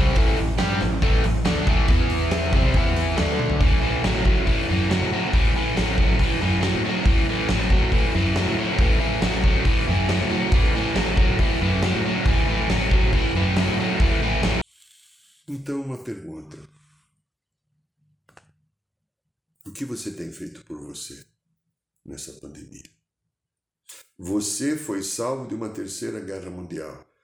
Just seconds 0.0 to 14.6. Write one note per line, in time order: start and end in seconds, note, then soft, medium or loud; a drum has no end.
0.00 0.15 C2 loud
0.00 0.16 C3 loud
0.00 0.16 G3 loud
0.00 0.17 C4 medium
0.15 0.36 A1 medium
0.15 0.38 A2 medium
0.15 0.38 E3 loud
0.15 0.39 A3 loud
0.15 kick loud
0.15 open hi-hat medium
0.37 0.60 A1 medium
0.37 0.56 A2 medium
0.37 0.56 E3 medium
0.37 open hi-hat medium
0.58 0.81 G2 medium
0.58 0.80 G3 medium
0.58 0.81 D4 medium
0.58 0.81 G4 loud
0.58 snare loud
0.58 open hi-hat medium
0.81 1.02 A1 medium
0.81 0.99 A2 medium
0.81 0.99 E3 medium
0.81 snare soft
0.81 open hi-hat medium
1.02 1.23 A1 medium
1.02 1.24 A2 medium
1.02 1.24 E3 medium
1.02 1.24 A3 loud
1.02 kick loud
1.02 open hi-hat medium
1.24 1.45 A1 medium
1.24 1.42 A2 medium
1.24 1.42 E3 medium
1.24 open hi-hat medium
1.45 1.66 D2 medium
1.45 1.66 D3 loud
1.45 1.66 A3 loud
1.45 1.67 D4 loud
1.45 snare loud
1.45 open hi-hat medium
1.67 1.88 A1 loud
1.67 1.88 A2 loud
1.67 1.88 E3 loud
1.67 1.89 A3 loud
1.67 kick medium
1.67 open hi-hat medium
1.88 2.49 E2 medium
1.88 2.53 E3 medium
1.88 2.53 B3 loud
1.88 2.54 E4 loud
1.88 kick loud
1.88 open hi-hat medium
2.10 open hi-hat medium
2.31 snare loud
2.31 open hi-hat medium
2.52 2.73 C2 loud
2.52 2.74 C3 medium
2.52 2.75 G3 medium
2.52 2.75 C4 medium
2.52 kick loud
2.52 open hi-hat medium
2.74 3.15 E2 medium
2.74 3.16 E3 medium
2.74 3.17 B3 medium
2.74 3.18 E4 loud
2.74 kick loud
2.74 open hi-hat medium
2.96 open hi-hat medium
3.16 3.58 D2 medium
3.16 3.60 D3 medium
3.16 3.60 A3 medium
3.16 3.61 D4 loud
3.16 snare loud
3.16 open hi-hat medium
3.39 high tom medium
3.50 floor tom medium
3.61 4.02 A1 medium
3.61 3.80 A2 medium
3.61 3.80 E3 medium
3.61 kick loud
3.61 open hi-hat medium
3.82 4.01 A2 medium
3.82 4.02 E3 medium
4.03 4.25 A1 medium
4.03 4.23 A2 medium
4.03 4.24 F#3 medium
4.03 snare loud
4.03 open hi-hat medium
4.24 4.44 A2 medium
4.24 4.45 F#3 medium
4.24 kick medium
4.37 4.57 A1 medium
4.46 4.66 A2 medium
4.46 4.66 E3 medium
4.46 kick medium
4.46 open hi-hat soft
4.69 5.00 F#2 medium
4.69 4.88 A2 medium
4.69 4.89 E3 medium
4.89 5.09 A2 medium
4.89 5.10 F#3 medium
4.89 snare loud
4.89 open hi-hat medium
5.02 5.22 A2 medium
5.13 5.32 A2 medium
5.13 5.32 F#3 medium
5.33 5.74 A1 medium
5.33 5.53 A2 medium
5.33 5.53 E3 medium
5.33 kick loud
5.33 open hi-hat medium
5.56 5.75 A2 medium
5.56 5.75 E3 medium
5.76 5.98 A1 medium
5.76 5.96 A2 medium
5.76 5.96 F#3 medium
5.76 snare loud
5.76 open hi-hat medium
5.98 6.18 A2 medium
5.98 6.18 F#3 medium
5.98 kick medium
6.11 6.31 A1 medium
6.19 6.40 A2 medium
6.19 6.40 E3 medium
6.19 kick medium
6.19 open hi-hat medium
6.41 6.73 F#2 medium
6.41 6.60 A2 medium
6.41 6.61 E3 medium
6.61 6.82 A2 medium
6.61 6.82 F#3 loud
6.61 snare loud
6.61 open hi-hat medium
6.74 6.95 A2 medium
6.85 7.04 A2 medium
6.85 7.05 F#3 medium
7.05 7.47 A1 loud
7.05 7.26 A2 medium
7.05 7.26 E3 medium
7.05 kick loud
7.05 open hi-hat medium
7.29 7.48 A2 medium
7.29 7.48 E3 medium
7.48 7.70 A1 medium
7.48 7.70 A2 medium
7.48 7.70 F#3 medium
7.48 snare loud
7.48 open hi-hat medium
7.70 7.91 A2 medium
7.70 7.91 F#3 medium
7.70 kick medium
7.83 8.03 A1 medium
7.92 8.12 A2 medium
7.92 8.13 E3 medium
7.92 kick medium
7.92 open hi-hat soft
8.15 8.46 F#2 medium
8.15 8.34 A2 medium
8.15 8.35 E3 medium
8.35 8.56 A2 medium
8.35 8.56 F#3 medium
8.35 snare loud
8.35 open hi-hat medium
8.48 8.68 A2 medium
8.58 8.78 A2 medium
8.58 8.78 F#3 medium
8.79 9.20 A1 medium
8.79 8.98 A2 medium
8.79 9.00 E3 medium
8.79 kick loud
8.79 open hi-hat medium
9.00 9.20 A2 medium
9.00 9.21 E3 medium
9.21 9.44 A1 medium
9.21 9.42 A2 medium
9.21 9.42 F#3 medium
9.21 snare loud
9.21 open hi-hat medium
9.44 9.64 A2 medium
9.44 9.64 F#3 medium
9.44 kick medium
9.56 9.76 A1 medium
9.65 9.86 A2 medium
9.65 9.86 E3 medium
9.65 kick medium
9.65 open hi-hat medium
9.88 10.19 F#2 medium
9.88 10.08 A2 medium
9.88 10.08 E3 medium
10.09 10.29 A2 medium
10.09 10.30 F#3 medium
10.09 snare loud
10.09 open hi-hat medium
10.21 10.41 A2 medium
10.30 10.51 A2 medium
10.30 10.51 F#3 medium
10.52 10.94 A1 medium
10.52 10.73 A2 medium
10.52 10.73 E3 medium
10.52 kick loud
10.52 open hi-hat medium
10.75 10.95 A2 medium
10.75 10.95 E3 medium
10.95 11.17 A1 medium
10.95 11.16 A2 medium
10.95 11.16 F#3 medium
10.95 snare loud
10.95 open hi-hat medium
11.17 11.38 A2 medium
11.17 11.38 F#3 medium
11.17 kick medium
11.30 11.50 A1 medium
11.39 11.59 A2 medium
11.39 11.60 E3 medium
11.39 kick medium
11.39 open hi-hat soft
11.61 11.92 F#2 medium
11.61 11.81 A2 medium
11.61 11.81 E3 medium
11.82 12.03 A2 medium
11.82 12.03 F#3 medium
11.82 snare loud
11.82 open hi-hat medium
11.95 12.15 A2 medium
12.06 12.25 A2 medium
12.06 12.25 F#3 medium
12.25 12.68 A1 medium
12.25 12.47 A2 medium
12.25 12.47 E3 medium
12.25 kick loud
12.25 open hi-hat medium
12.48 12.68 A2 medium
12.48 12.68 E3 medium
12.69 12.91 A1 medium
12.69 12.90 A2 medium
12.69 12.90 F#3 medium
12.69 snare loud
12.69 open hi-hat medium
12.91 13.11 A2 medium
12.91 13.12 F#3 medium
12.91 kick medium
13.03 13.23 A1 medium
13.13 13.33 A2 medium
13.13 13.33 E3 medium
13.13 kick medium
13.13 open hi-hat medium
13.34 13.65 F#2 medium
13.34 13.55 A2 medium
13.34 13.55 E3 medium
13.56 13.77 A2 medium
13.56 13.77 F#3 medium
13.56 snare loud
13.56 open hi-hat medium
13.68 13.88 A2 medium
13.80 13.99 A2 medium
13.80 13.99 F#3 medium
14.00 14.41 A1 medium
14.00 14.20 A2 medium
14.00 14.20 E3 medium
14.00 kick loud
14.00 open hi-hat medium
14.22 14.42 A2 medium
14.22 14.42 E3 medium
14.43 14.62 A1 medium
14.43 14.62 A2 medium
14.43 14.62 F#3 medium
14.43 snare loud
14.43 open hi-hat medium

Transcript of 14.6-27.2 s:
Então, uma pergunta: O que você tem feito por você nessa pandemia? Você foi salvo de uma terceira guerra mundial.